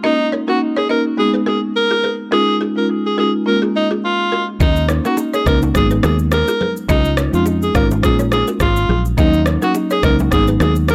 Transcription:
0.03 A#3 C#4 D#4 F#4 A#4 D#5
0.32 A#4 C#5
0.47 A#3 C#4 D#4 F#4 A#4
0.77 G#4 A#4 C#5
0.89 A#3 C#4 D#4 F#4 A#4 B4 D#5
1.17 G#3 B3 D#4 F#4 G#4
1.34 G#4 B4
1.46 F#4 G#4 A#4
1.76 A#4
1.91 F4 G#4
2.04 G#4 B4
2.31 G#3 C#4 D#4 F4 G#4 A#4
2.61 F4 G#4
2.76 G#3 C#4 D#4 F4 A#4
3.06 G#4
3.17 G#3 C#4 D#4 F4 F#4 G#4 A#4
3.46 G#3 A#3 C#4 F4 A#4
3.62 F4 G#4
3.76 D#4
3.91 F4 G#4
4.05 F4
4.32 F#4 A#4
4.60 D#2 A#3 C#4 D#4 F#4 A#4 D#5, kick, low conga, shaker
4.76 shaker
4.89 A#4 C#5, cross-stick, low bongo, shaker
5.04 A#3 C#4 D#4 F#4 A#4, low bongo, shaker
5.17 high bongo, shaker
5.34 G#4 A#4 C#5, shaker
5.46 C#2 A#3 C#4 D#4 F#4 A#4 B4 D#5, kick, cross-stick, shaker
5.62 low bongo, shaker
5.74 G#1 G#3 B3 D#4 F#4 G#4, kick, cross-stick, low conga, shaker
5.91 G#4 B4, shaker
6.03 D#2 F#4 G#4 A#4, cross-stick, high bongo, low bongo, shaker
6.19 shaker
6.32 A#4, cross-stick, high bongo, shaker
6.48 F4 G#4, shaker
6.61 G#4 B4, low conga
6.77 shaker
6.88 C#2 G#3 C#4 D#4 F4 G#4 D#5, kick, low conga, shaker
7.05 shaker
7.17 A#4 C#5, cross-stick, low bongo, shaker
7.33 F2 G#3 C#4 D#4 F4, low bongo, shaker
7.46 high bongo, shaker
7.62 G#4, shaker
7.74 G#1 G#3 C#4 D#4 F4 A#4 C#5 F5, kick, cross-stick, shaker
7.91 low bongo, shaker
8.03 A#1 G#3 A#3 C#4 F4 G#4, kick, cross-stick, low conga, shaker
8.19 A#4 C#5, shaker
8.32 G#4, cross-stick, high bongo, low bongo, shaker
8.47 F#4 A#4, shaker
8.60 G#1 F4, kick, cross-stick, high bongo, shaker
8.76 shaker
8.89 A#1 F4 G#4, low conga
9.05 shaker
9.17 D#2 F#3 A#3 C#4 D#4 A#4 D#5, kick, low conga, shaker
9.33 shaker
9.46 A#4 C#5, cross-stick, low bongo, shaker
9.61 F#3 A#3 C#4 D#4 F#4 A#4, low bongo, shaker
9.75 high bongo, shaker
9.90 G#4 A#4 C#5, shaker
10.03 C#2 F#3 A#3 C#4 D#4 A#4 B4 D#5, kick, cross-stick, shaker
10.19 low bongo, shaker
10.31 G#1 F#3 G#3 B3 D#4 G#4, kick, cross-stick, low conga, shaker
10.48 G#4 B4, shaker
10.60 D#2 F#4 G#4 A#4, cross-stick, high bongo, low bongo, shaker
10.76 shaker
10.88 A#4, cross-stick, high bongo, shaker

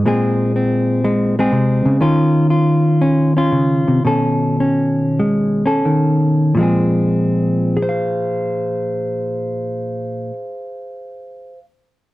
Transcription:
0.06 A#2 G#3 C4 G#4
0.56 C4
1.04 G#3
1.39 G#3 C4 G#4
1.52 C3
1.85 C#3
2.01 D#3 C#4 F4
2.50 F4
3.01 C#4
3.37 C#4 F4
3.52 C#3
3.88 C3
4.05 B2 C#4 A4
4.60 C#4
5.20 G#3
5.66 C#4 A4
5.85 D#3
6.55 A#2 F3
6.59 G#3 C4
6.63 G#4
7.77 G#4
7.82 C5
7.89 F5

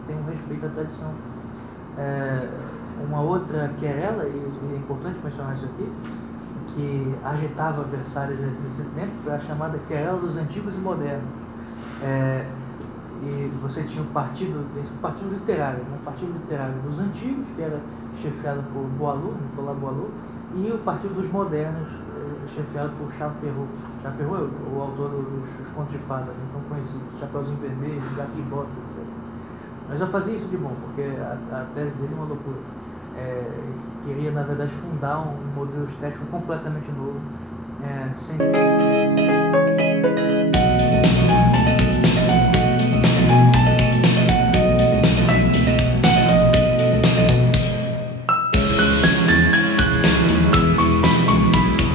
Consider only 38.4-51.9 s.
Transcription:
Already playing: C#3 E3 G#3 C#4 E4 G#4 C#5 D#5
38.43 muted clean electric guitar stroke
38.53 E4 G#4 D#5
38.79 E4 G#4 D#5
38.92 E4 G#4 D#5
39.17 E4 G#4 D#5
39.28 E4 G#4 D#5
39.42 muted clean electric guitar stroke
39.53 C#5
39.67 muted clean electric guitar stroke
39.78 E4 G#4 D#5
39.92 muted clean electric guitar stroke
40.03 C#4 E4 G#4 B4 D#5, muted clean electric guitar stroke
40.17 E4 G#4 D#5
40.28 E4 G#4 D#5
40.42 muted clean electric guitar stroke
40.53 B1 B2 A3 B3 F#4 A4 D#5 F#5, kick, closed hi-hat
40.78 F#4 A4 D#5, closed hi-hat
40.92 C#2 F#4 A4 D#5
41.04 B1, snare, closed hi-hat
41.17 F#4 A4 D#5
41.28 B1 F#4 A4 D#5 G#5, closed hi-hat
41.42 muted clean electric guitar stroke
41.53 C#2 A5, muted clean electric guitar stroke, closed hi-hat
41.67 F#4 A4 D#5
41.78 B1 F#4 A4 D#5, kick, closed hi-hat
41.92 muted clean electric guitar stroke, closed hi-hat
42.03 A1, muted clean electric guitar stroke, snare, closed hi-hat
42.17 F#4 A4 D#5
42.28 A#1 F#5, muted clean electric guitar stroke, closed hi-hat
42.42 muted clean electric guitar stroke
42.53 B1 B2 B3 F#4 A4 D#5 F#5, kick, closed hi-hat
42.78 F#4 A4 D#5, closed hi-hat
42.92 C#2 F#4 A4 D#5
43.03 muted clean electric guitar stroke, snare, closed hi-hat
43.17 B1 F#4 A4 D#5
43.28 B2 F#4 A4 D#5 G#5, closed hi-hat
43.42 muted clean electric guitar stroke
43.53 B1 A5, muted clean electric guitar stroke, kick, closed hi-hat
43.67 F#4 A4 D#5
43.78 F#4 A4 D#5, kick, closed hi-hat
43.92 muted clean electric guitar stroke, closed hi-hat
44.03 muted clean electric guitar stroke, snare, closed hi-hat
44.17 F#4 A4 D#5
44.28 A#1 F#4 A4 D#5 F#5, kick, closed hi-hat
44.42 muted clean electric guitar stroke
44.53 B1 B2 B3 F#4 A4 D#5 F#5 G#5, kick, closed hi-hat
44.78 F#4 A4 D#5, closed hi-hat
44.92 C#2 F#4 A4 D#5
45.04 B1, snare, closed hi-hat
45.17 F#4 A4 D#5
45.29 B1 F#4 A4 D#5 E5, closed hi-hat
45.42 muted clean electric guitar stroke
45.53 C#2, muted clean electric guitar stroke, closed hi-hat
45.67 F#4 A4 D#5
45.78 B1 F#4 A4 D#5, kick, closed hi-hat
45.92 muted clean electric guitar stroke
46.03 A1 F#5, muted clean electric guitar stroke, snare, closed hi-hat
46.17 F#4 A4 D#5
46.28 A#1 D#5, muted clean electric guitar stroke, closed hi-hat
46.42 muted clean electric guitar stroke
46.53 B1 B2 B3 F#4 A4 D#5, kick, closed hi-hat
46.78 F#4 A4 D#5, closed hi-hat
46.92 C#2 F#4 A4 D#5
47.04 snare, closed hi-hat
47.17 B1 F#4 A4 D#5
47.28 B2 F#4 A4 D#5, kick, closed hi-hat
47.42 muted clean electric guitar stroke
47.54 kick, crash
48.29 E6
48.53 C#2 C#3 E3 G#3 C#4 E4 G#4 C#5 E5, kick, crash
48.78 C#2 G#3 C#4 F#6, closed hi-hat
49.03 G#6, snare, closed hi-hat, tambourine
49.28 E2 A6, closed hi-hat
49.53 C#3 G#3 C#4 G#6, closed hi-hat
49.78 C#2 F#6, kick, closed hi-hat
49.93 closed hi-hat
50.03 C#2 C#3 G#3 C#4, snare, closed hi-hat, tambourine
50.29 D#2, closed hi-hat
50.52 E2 B2 E3 B3 G#4 B4 E5 E6, kick, closed hi-hat
50.57 E4
50.78 E2 C#6, closed hi-hat
51.03 B5, snare, closed hi-hat, tambourine
51.28 C#2 C#6, closed hi-hat
51.53 B1 E3 B3 E4 B5, kick, closed hi-hat
51.79 E2, kick, closed hi-hat

